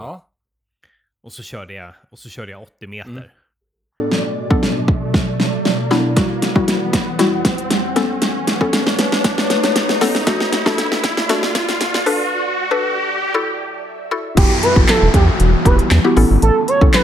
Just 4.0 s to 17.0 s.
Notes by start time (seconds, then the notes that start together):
Already playing: B2 F#3 B3 D4 A4 D5, riser
4.12 snare
4.50 B3 D4 A4, kick
4.63 snare
4.88 kick
5.14 kick, snare
5.40 snare
5.65 snare
5.91 B3 D4 E4, snare
6.16 E2 E3 G3 E4 F#4 F#5, kick, snare, closed hi-hat
6.42 snare, closed hi-hat
6.56 G3 E4 F#4, kick
6.68 snare, closed hi-hat
6.93 kick, snare, closed hi-hat
7.19 G3 E4 F#4, snare, closed hi-hat
7.45 kick, snare, closed hi-hat
7.58 closed hi-hat
7.70 snare, closed hi-hat
7.96 A2 A3 B3 C#4 A4 B4 C#5, snare, closed hi-hat
8.22 snare, closed hi-hat
8.47 snare, closed hi-hat
8.61 B3 C#4 A4, kick
8.73 snare, closed hi-hat
8.87 snare
8.99 snare, closed hi-hat
9.12 snare
9.24 kick, snare, closed hi-hat
9.38 snare
9.50 snare, closed hi-hat
9.63 snare, closed hi-hat
9.76 snare, closed hi-hat
9.89 snare
10.01 B3 C#4 A4, snare, open hi-hat
10.15 snare
10.27 A2 A3 D4 F#4 A4 D5, kick, snare, closed hi-hat
10.40 snare
10.52 snare, closed hi-hat
10.66 A3 D4 F#4 A4, kick, snare
10.78 snare, closed hi-hat
10.92 snare
11.04 kick, snare, closed hi-hat
11.17 snare
11.29 A3 D4 F#4 A4, snare, closed hi-hat
11.43 snare
11.55 kick, snare, closed hi-hat
11.69 snare, closed hi-hat
11.81 snare, closed hi-hat
11.94 snare
12.06 B2 F#3 D4 A4 B4, open hi-hat
12.71 D4 A4 B4
13.34 E4 F#4 A4
14.11 E4 F#4 A4
14.37 E1 E3 G3 B3 E4 F#4 G4, kick, closed hi-hat, crash, downlifter
14.63 B4, closed hi-hat
14.76 G1 B3 E4 F#4 A4, kick
14.88 A4, snare, clap, closed hi-hat
15.02 E1
15.14 E2 G4, kick, closed hi-hat
15.40 E1, closed hi-hat
15.65 E1 B3 E4 F#4 G4 B4, kick, closed hi-hat
15.79 closed hi-hat
15.91 E2, snare, clap, closed hi-hat
16.04 B3 E4 F#4 G4
16.16 A1 A3 B3 C#4 E4 A4, open hi-hat
16.30 G1
16.42 A1 A4, closed hi-hat
16.68 C#5, closed hi-hat
16.81 C#2 B3 C#4 E4 A4, kick
16.94 B4, snare, clap, closed hi-hat